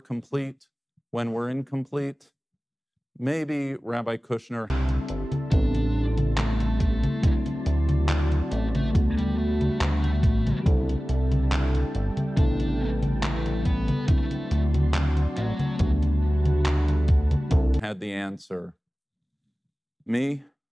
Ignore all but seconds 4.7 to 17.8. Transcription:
Already playing: C2 G3 C4 D4 E4 A4 E5 A5 C6
4.89 closed hi-hat, high conga
5.08 G1, closed hi-hat
5.32 closed hi-hat, high conga
5.50 A1 G3 B3 C4 D4 E4 A4 C6, kick, closed hi-hat, high conga
5.74 closed hi-hat, high conga
6.17 closed hi-hat, high conga
6.37 A3, clap, closed hi-hat, high conga
6.60 closed hi-hat, high conga
6.80 A3, kick, closed hi-hat
7.03 closed hi-hat, high conga
7.22 F#3 A3 C4 D4 E4 F#4 D5, kick, closed hi-hat, high conga
7.46 closed hi-hat, high conga
7.66 D2, closed hi-hat
7.89 closed hi-hat, high conga
8.09 clap, closed hi-hat, high conga
8.32 closed hi-hat, high conga
8.52 A1 A3, closed hi-hat
8.75 A3, closed hi-hat, high conga
8.93 D2 G3 A3 B3 D4 F#4 F#5 B5, kick, closed hi-hat, high conga
9.18 G3, closed hi-hat, high conga
9.38 A3
9.61 closed hi-hat, high conga
9.80 D2, clap, closed hi-hat, high conga
10.04 closed hi-hat, high conga
10.23 A1, kick, closed hi-hat
10.47 closed hi-hat, high conga
10.64 C2 G3 C4 D4 E4 A4 E5 G5 A5, kick, closed hi-hat, high conga
10.89 closed hi-hat, high conga
11.09 C2, closed hi-hat
11.32 closed hi-hat, high conga
11.52 clap, closed hi-hat, high conga
11.75 closed hi-hat, high conga
11.95 G1, closed hi-hat
12.17 closed hi-hat, high conga
12.36 A1 C3 G3 B3 D4 E4 A4 B4 A5, kick, closed hi-hat, high conga
12.60 closed hi-hat, high conga
13.03 closed hi-hat, high conga
13.22 A3, clap, closed hi-hat, high conga
13.46 closed hi-hat, high conga
13.65 B3, kick, closed hi-hat
13.88 closed hi-hat, high conga
14.07 F#3 A3 C4 D4 E4 F#4 D5 A5 C6, kick, closed hi-hat, high conga
14.31 closed hi-hat, high conga
14.51 D2, closed hi-hat
14.74 closed hi-hat, high conga
14.94 clap, closed hi-hat, high conga
15.17 closed hi-hat, high conga
15.36 A1 F#3, closed hi-hat
15.59 closed hi-hat, high conga
15.78 D2 G3 A3 B3 D4 F#4 F#5 B5, kick, closed hi-hat, high conga
16.02 closed hi-hat, high conga
16.45 closed hi-hat, high conga
16.65 clap, closed hi-hat, high conga
16.88 closed hi-hat, high conga
17.08 kick, closed hi-hat
17.31 closed hi-hat, high conga
17.49 C2 G3 C4 D4 E4 G4 A4 E5, kick, closed hi-hat, high conga
17.74 closed hi-hat, high conga

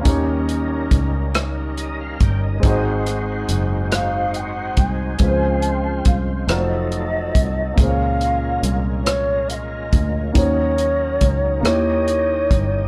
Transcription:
Already playing: A#4
0.01 G3 A#3 C#4 D#4 A#4
0.05 D#2 D#3 G4 C#5, kick, closed hi-hat
0.49 closed hi-hat
0.91 C#2, kick, closed hi-hat
1.34 cross-stick, closed hi-hat
1.77 D#5, closed hi-hat
2.00 F5
2.20 G1 G5, kick, closed hi-hat
2.44 D#5
2.60 G#1 G#2 G#3 C4 D#4, kick, closed hi-hat
2.65 G#3 D#4 F#4 C5
3.06 cross-stick, closed hi-hat
3.49 F#1, closed hi-hat
3.92 F5, cross-stick, closed hi-hat
4.34 G#5, closed hi-hat
4.40 F#5
4.77 C2 G#5, kick, closed hi-hat
5.19 C#2 F3 G#3 C4 C#4 F4 B4, kick, closed hi-hat
5.23 B4
5.28 C5
5.62 closed hi-hat
6.05 C2 F5, kick, closed hi-hat
6.47 F1 F3 F#3 A3 D#4 F4 F#4 A4 D5, cross-stick, closed hi-hat
6.52 A#4
6.58 C5
6.67 D#5
6.92 closed hi-hat
7.35 C2, kick, closed hi-hat
7.74 C#2 A#2 G#3 A#3 C4 C#4 F4 A#4 F5, kick, closed hi-hat
7.80 C#4 G#4 C5
7.88 C#5
8.21 closed hi-hat
8.63 C2, closed hi-hat
9.04 C#5, cross-stick, closed hi-hat
9.49 F5, closed hi-hat
9.53 D#5
9.93 D2, kick, closed hi-hat
10.32 D#2 D#3 F#3 A#3 C#4 D#4 F#4 A#4 C5 C#5, kick, closed hi-hat
10.43 C#5
10.78 closed hi-hat
11.21 C#2, kick, closed hi-hat
11.61 D#2 D#3 A#3 C#4 D#4 E4 F#4 G4 C#5 D#5
11.65 cross-stick, closed hi-hat
11.70 G4
12.08 closed hi-hat
12.51 G1, kick, closed hi-hat

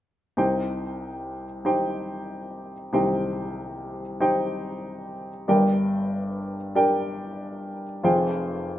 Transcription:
0.37 C2 C3 D#4 G4 C5 G5
1.65 D#4 G4 C5 G5
2.93 C2 C3 D#4 G4 C5 G5
4.20 D#4 G4 C5 G5
5.48 G1 G2 D4 G4 A#4 G5
6.75 D4 G4 A#4 G5
8.03 F1 F2 F4 G#4 C5 G5

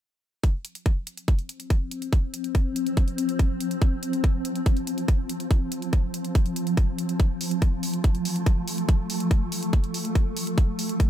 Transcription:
0.44 F3 C4, kick, closed hi-hat
0.65 closed hi-hat
0.75 closed hi-hat
0.86 kick, closed hi-hat
1.07 closed hi-hat
1.17 closed hi-hat
1.28 kick, closed hi-hat
1.39 closed hi-hat
1.49 closed hi-hat
1.60 closed hi-hat
1.70 kick, closed hi-hat
1.91 closed hi-hat
2.02 closed hi-hat
2.13 kick, closed hi-hat
2.34 closed hi-hat
2.44 closed hi-hat
2.55 kick, closed hi-hat
2.76 closed hi-hat
2.87 closed hi-hat
2.97 kick, closed hi-hat
3.08 closed hi-hat
3.18 closed hi-hat
3.29 closed hi-hat
3.39 kick, closed hi-hat
3.60 closed hi-hat
3.71 closed hi-hat
3.82 kick, closed hi-hat
4.03 closed hi-hat
4.13 closed hi-hat
4.24 kick, closed hi-hat
4.45 closed hi-hat
4.55 closed hi-hat
4.66 kick, closed hi-hat
4.77 closed hi-hat
4.87 closed hi-hat
4.98 closed hi-hat
5.08 kick, closed hi-hat
5.29 closed hi-hat
5.40 closed hi-hat
5.51 kick, closed hi-hat
5.72 closed hi-hat
5.82 closed hi-hat
5.93 kick, closed hi-hat
6.14 closed hi-hat
6.25 closed hi-hat
6.35 kick, closed hi-hat
6.46 closed hi-hat
6.56 closed hi-hat
6.67 closed hi-hat
6.77 kick, closed hi-hat
6.98 closed hi-hat
7.09 closed hi-hat
7.20 A3, kick, closed hi-hat
7.41 open hi-hat
7.51 closed hi-hat
7.62 kick, closed hi-hat
7.83 open hi-hat
7.94 closed hi-hat
8.04 kick, closed hi-hat
8.15 closed hi-hat
8.25 open hi-hat
8.36 closed hi-hat
8.46 kick, closed hi-hat
8.68 open hi-hat
8.78 closed hi-hat
8.89 kick, closed hi-hat
9.10 open hi-hat
9.20 closed hi-hat
9.31 kick, closed hi-hat
9.52 open hi-hat
9.63 closed hi-hat
9.73 kick, closed hi-hat
9.84 closed hi-hat
9.94 open hi-hat
10.05 closed hi-hat
10.15 kick, closed hi-hat
10.37 open hi-hat
10.47 closed hi-hat
10.58 kick, closed hi-hat
10.79 open hi-hat
10.89 closed hi-hat
11.00 kick, closed hi-hat

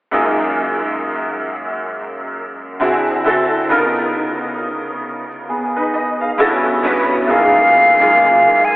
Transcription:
0.11 F#2 G#3 A#3 D#4 F4 G#4
2.80 D3 C4 E4 F#4 G#4
3.24 D3 C4 E4 F#4 A4
3.69 C#3 B3 D#4 F4 A#4
5.49 B3 G#4
5.76 D#4 B4
5.94 D#5
6.21 G#4 F5
6.38 G2 B3 C#4 E4 F#4 A4
6.83 G2 B3 C#4 E4 F#4 B4
7.24 F#2 E5
7.28 G#3 A#3 D#4 F4 G#4 F5
7.99 F#2 G#3 A#3 D#4 F4 G#4
8.65 G#5

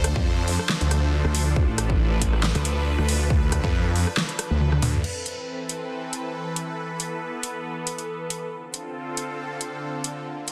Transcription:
Already playing: D2 F3 D4 A4 C5
0.04 cross-stick, closed hi-hat
0.16 F2, kick
0.48 open hi-hat
0.59 cross-stick
0.69 snare, clap
0.81 D2, closed hi-hat
0.91 cross-stick, closed hi-hat
1.25 D2, cross-stick
1.35 open hi-hat
1.56 D2 B4, kick
1.68 A1
1.78 cross-stick, closed hi-hat
1.90 kick
2.22 kick, closed hi-hat
2.33 cross-stick
2.43 snare, clap
2.55 D2, cross-stick, closed hi-hat
2.65 closed hi-hat
2.98 D2, cross-stick
3.09 open hi-hat
3.30 kick
3.52 kick, cross-stick, closed hi-hat
3.64 F2, kick
3.96 open hi-hat
4.07 cross-stick
4.17 snare, clap
4.29 closed hi-hat
4.39 cross-stick, closed hi-hat
4.51 D2
4.61 high tom
4.72 cross-stick, high tom
4.82 D2, open hi-hat, mid tom
4.94 mid tom
5.04 E3 C4 A4 B4, crash
5.26 closed hi-hat
5.69 closed hi-hat
6.13 closed hi-hat
6.56 closed hi-hat
6.78 B3
7.00 closed hi-hat
7.43 closed hi-hat
7.87 closed hi-hat
7.98 closed hi-hat
8.30 closed hi-hat
8.52 D3 C4 F4 A4
8.74 closed hi-hat
9.17 closed hi-hat
9.61 closed hi-hat
10.04 closed hi-hat
10.26 A#3 F4 A#4
10.48 closed hi-hat

